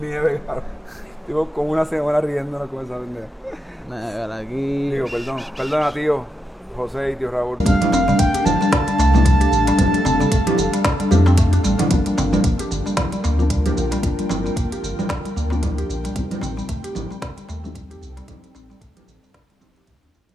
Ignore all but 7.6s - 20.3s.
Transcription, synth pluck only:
X:1
M:4/4
L:1/16
Q:"Swing 16ths" 1/4=113
K:Gm
V:1 name="Synth pluck" clef=bass
G, G, C G, A, G D, G, D, G, A, A, G, G D, G, | G, G, C G, A, G D, G, D, G, G C A, D G, D, | G, G, C G, B, G D, G, D, G, B, B, G, G D, G, | G, G, C G, B, G D, G, D, G, B, B, G, G D, G, |
G, G, C G, A, G D, G, D, G, A, A, G, G D, G, | G, G, C G, A, G D, G, D, G, C G A, D F G, |]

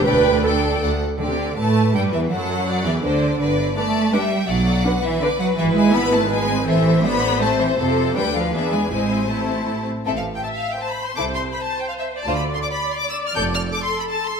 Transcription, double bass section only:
X:1
M:3/4
L:1/8
Q:1/4=164
K:G
V:1 name="Double bass section" clef=bass
D,,4 D,, z | D,,2 A,,2 G,, E,, | F,,3 E,, D,,2 | G,,,2 z4 |
B,,,2 z4 | [K:Am] ^G,,,6 | A,,,6 | F,,2 D,,2 E,,2 |
A,,,4- A,,, z | A,,,2 z4 | C,,2 z4 | D,,2 z4 |
F,,,2 z4 |]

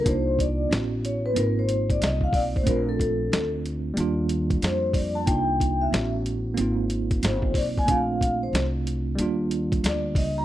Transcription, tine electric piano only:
X:1
M:4/4
L:1/8
Q:"Swing 16ths" 1/4=92
K:Bb
V:1 name="Tine electric piano"
[B,DEF]2 [=B,^C=E^F]2 [_B,=C_E=F]4 | [A,CDF]4 [G,B,DF]4 | [B,DEF]2 [=B,^C=E^F]2 [_B,=C_E=F]4 | [A,CDF]4 [G,B,DF]4 |]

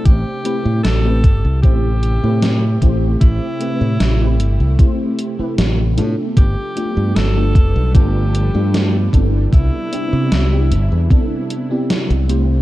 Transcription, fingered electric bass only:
X:1
M:4/4
L:1/16
Q:1/4=76
K:Am
V:1 name="Fingered electric bass" clef=bass
A,,, z2 A,, A,,,2 G,,, C,, A,,,3 A,,3 A,,,2 | A,,, z2 A,, A,,,2 G,,, C,, z4 A,,,2 A,, z | G,,, z2 G,, G,,,2 F,,, B,,, G,,,3 G,,3 G,,,2 | C,, z2 C, C,,2 G,,, E,, z4 z C,,3 |]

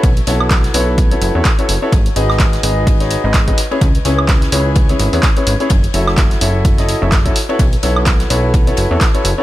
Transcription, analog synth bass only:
X:1
M:4/4
L:1/16
Q:"Swing 16ths" 1/4=127
K:Bmix
V:1 name="Analog synth bass" clef=bass
B,,, z B,,,3 z B,,,3 z F,,, E,, z2 F,,, z | G,,, z G,,,3 z G,,,4 z G,,,2 z3 | C,, z C,,3 z C,,3 z G,,, E,, z2 G,,, z | F,,, z F,,,3 z F,,,4 z F,,,2 z3 |
B,,, z B,,,3 z B,,,3 z F,,, E,, z2 F,,, z |]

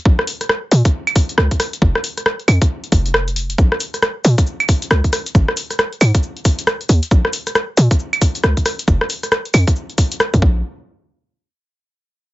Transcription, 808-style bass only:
X:1
M:4/4
L:1/16
Q:"Swing 16ths" 1/4=136
K:Bbm
V:1 name="808-style bass" clef=bass
B,,, z4 z B,, z4 z D,, z3 | F,,, z4 z F,, z3 F,,,6 | B,,, z4 z B,, z4 z D,, z3 | A,,, z4 z A,, z6 z E,, z |
B,,, z4 z B,, z4 z D,, z3 | F,,, z4 z F,, z6 F,, B,,,2 | z16 |]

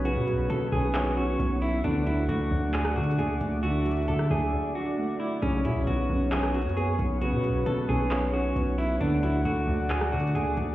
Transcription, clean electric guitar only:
X:1
M:4/4
L:1/8
Q:1/4=134
K:Bdor
V:1 name="Clean electric guitar"
F2 A G2 F2 E | D E F2 G F G z | F2 A G2 F2 E | C E F2 G F G z |
F2 A G2 F2 E | D E F2 G F G z |]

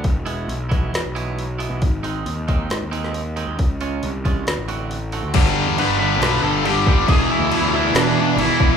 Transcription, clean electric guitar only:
X:1
M:4/4
L:1/8
Q:1/4=137
K:Ephr
V:1 name="Clean electric guitar"
z [E,^G,B,E] z [E,G,B,E] z [E,G,B,E] z [E,G,B,E] | z [_E,_A,C_E] z [E,A,CE] z [E,A,CE] z [E,A,CE] | z [^C,^G,^C^E] z [C,G,CE] z [D,A,=C^F] z [D,A,CF] | z8 |
z8 |]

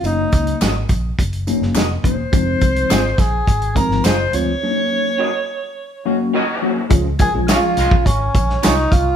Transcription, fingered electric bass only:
X:1
M:4/4
L:1/16
Q:1/4=105
K:Db
V:1 name="Fingered electric bass" clef=bass
G,,,2 D,,2 A,,,2 B,,,2 G,,,3 G,,, F,,,2 _F,,,2 | F,,,2 C,,2 A,,,2 B,,,2 A,,,3 A,,, G,,,2 =D,,2 | z16 | D,,3 B,,,2 z C,, B,,, A,,,2 B,,,2 C,,2 C,,2 |]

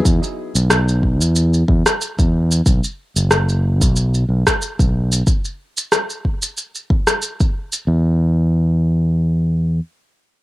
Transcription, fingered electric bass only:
X:1
M:4/4
L:1/16
Q:"Swing 16ths" 1/4=92
K:B
V:1 name="Fingered electric bass" clef=bass
E,, z2 B,,,4 E,,3 E,, z2 E,,3 | B,,, z2 F,,,4 B,,,3 B,,, z2 B,,,3 | z16 | E,,12 z4 |]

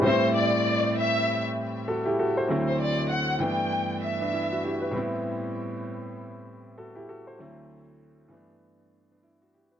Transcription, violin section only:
X:1
M:4/4
L:1/16
Q:"Swing 16ths" 1/4=98
K:Ador
V:1 name="Violin section"
c2 d4 e3 z6 z | z c d2 f2 g4 e6 | z16 | z16 |]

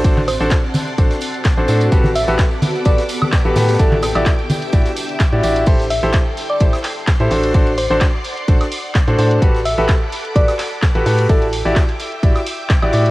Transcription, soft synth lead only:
X:1
M:4/4
L:1/16
Q:"Swing 16ths" 1/4=128
K:Ador
V:1 name="Soft synth lead"
z2 c c z12 | z2 e e z4 d z6 z | A4 z12 | z2 e e z3 d z8 |
z2 c c z12 | z2 e e z4 d z6 z | A4 z12 |]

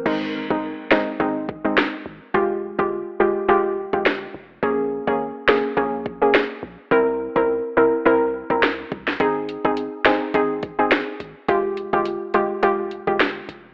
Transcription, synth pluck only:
X:1
M:4/4
L:1/16
Q:"Swing 16ths" 1/4=105
K:Fm
V:1 name="Synth pluck"
[A,CE]3 [A,CE] z2 [A,CE] z [A,CE] z2 [A,CE] z4 | [A,FG]3 [A,FG] z2 [A,FG] z [A,FG] z2 [A,FG] z4 | [B,DA]3 [B,DA] z2 [B,DA] z [B,DA] z2 [B,DA] z4 | [C=EB]3 [CEB] z2 [CEB] z [CEB] z2 [CEB] z4 |
[CEA]3 [CEA] z2 [CEA] z [CEA] z2 [CEA] z4 | [A,FG]3 [A,FG] z2 [A,FG] z [A,FG] z2 [A,FG] z4 |]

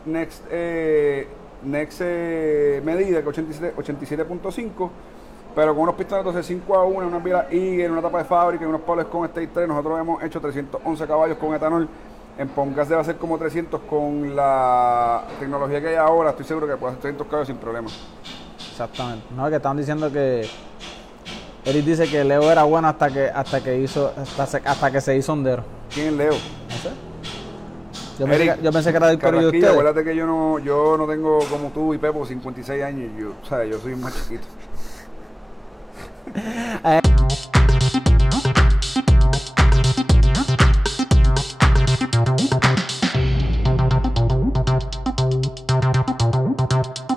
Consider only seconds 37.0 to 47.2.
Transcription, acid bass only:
X:1
M:4/4
L:1/16
Q:1/4=118
K:Cm
V:1 name="Acid bass" clef=bass
C,2 D, z C, C, C, C B,, C, E C, C, z2 C | C,2 D, z C, C, C, C B,, C, E C, C, z2 C | C,2 D, z C, C, C, C B,, C, E C, C, z2 C | C,2 D, z C, C, C, C B,, C, E C, C, z2 C |
C,2 D, z C, C, C, C B,, C, E C, C, z2 C |]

